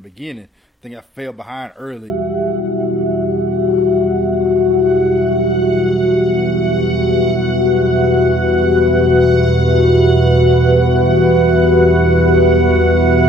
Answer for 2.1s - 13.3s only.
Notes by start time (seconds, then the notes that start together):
Already playing: E2 B2 E4 F#4 G4 E5 F#5
2.50 B4